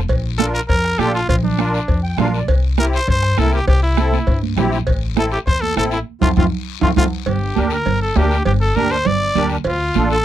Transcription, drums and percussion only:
0.08 bombo low, cowbell, high conga, long guiro
0.39 bombo rim, high conga, short guiro
0.54 short guiro
0.69 bombo low, cowbell, high conga, long guiro
0.85 bombo rim
0.99 bombo rim, high conga, short guiro
1.14 short guiro
1.28 bombo low, cowbell, high conga, long guiro
1.43 low conga
1.59 bombo rim, high conga, short guiro
1.74 short guiro
1.88 bombo low, cowbell, high conga, long guiro
2.18 bombo rim, high conga, low conga, low timbale, short guiro
2.34 short guiro
2.48 bombo low, cowbell, high conga, long guiro
2.78 bombo rim, high conga, short guiro
2.93 short guiro
3.08 bombo low, cowbell, high conga, long guiro
3.23 bombo rim
3.38 bombo rim, high conga, short guiro
3.53 short guiro
3.68 bombo low, cowbell, long guiro
3.97 bombo rim, high conga, short guiro
4.12 high conga, short guiro
4.27 bombo low, cowbell, high conga, long guiro
4.43 high conga
4.57 bombo rim, high conga, low conga, low timbale, short guiro
4.72 short guiro
4.87 bombo low, cowbell, long guiro
5.17 bombo rim, high conga, short guiro
5.32 short guiro
5.47 bombo low, cowbell, high conga, long guiro
5.63 high conga
5.77 bombo rim, high conga, short guiro
5.91 short guiro
6.21 bombo low, low conga, high timbale, long guiro
6.37 bombo low, low conga, high timbale, long guiro
6.81 bombo low, low conga, high timbale
6.96 bombo low, low conga, high timbale, long guiro
7.26 cowbell, high conga, low conga, long guiro
7.56 high conga, short guiro
7.70 short guiro
7.86 cowbell, high conga, low conga, long guiro
8.16 high conga, low timbale, short guiro
8.31 short guiro
8.45 cowbell, high conga, low conga, long guiro
8.75 high conga, short guiro
8.90 short guiro
9.05 cowbell, high conga, low conga, long guiro
9.35 high conga, low conga, short guiro
9.50 short guiro
9.64 cowbell, high conga, long guiro
9.94 high conga, short guiro
10.10 short guiro

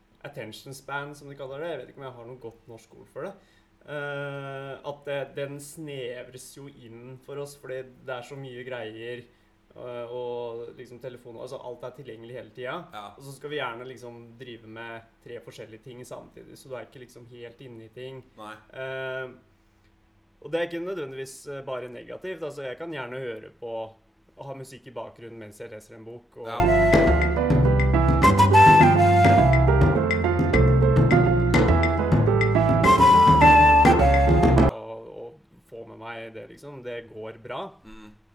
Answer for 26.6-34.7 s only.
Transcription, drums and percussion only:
26.65 high conga
26.80 high conga
26.93 high conga, claves
27.08 high conga
27.22 high conga, claves
27.36 high conga
27.50 high conga
27.65 high conga
27.80 high conga, claves
27.94 high conga
28.09 high conga
28.23 high conga, low conga, claves
28.38 high conga, low conga
28.52 high conga
28.66 high conga
28.81 high conga, claves
28.96 high conga
29.10 high conga
29.25 high conga, claves
29.39 high conga
29.53 high conga, claves
29.68 high conga
29.82 high conga
29.96 high conga
30.11 high conga, claves
30.25 high conga
30.39 high conga
30.54 high conga, low conga, claves
30.68 high conga
30.82 high conga
30.97 high conga
31.11 high conga, claves
31.25 high conga
31.40 high conga
31.54 high conga, claves
31.68 high conga
31.83 high conga, claves
31.98 high conga
32.12 high conga
32.26 high conga
32.41 high conga, claves
32.55 high conga
32.69 high conga
32.83 high conga, low conga, claves
32.98 high conga, low conga
33.13 high conga
33.28 high conga
33.42 high conga, claves
33.57 high conga
33.71 high conga
33.85 high conga, claves
34.00 high conga
34.14 high conga, claves
34.29 high conga
34.43 high conga
34.58 low conga

